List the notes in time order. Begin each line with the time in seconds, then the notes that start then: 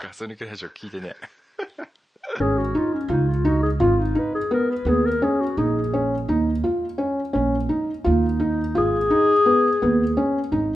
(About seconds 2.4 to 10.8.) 2.40 G#1 C#4 G#4
2.58 F#4
2.75 D#4 F4
2.93 C#4
3.08 C#2 D#4 F4
3.28 F4
3.45 D#4 F#4
3.63 G#4
3.80 G#1 F4
3.99 D#4
4.15 D#4 B4
4.35 G#4
4.51 B3 A#4
4.70 B4
4.85 D#2 B3 G#4
5.06 A#4
5.22 C#4 G#4
5.41 F#4
5.57 A#1 D#4 G#4
5.94 C#4
6.28 D#2 D#4
6.64 F4
6.98 C#4
7.33 A#1 C#4
7.69 D#4
8.04 D#2 D#4 F4
8.40 D#4
8.75 G#1 F4 G#4
9.10 D#4
9.46 B3
9.82 D#2 B3
10.17 C#4
10.52 G#1 D#4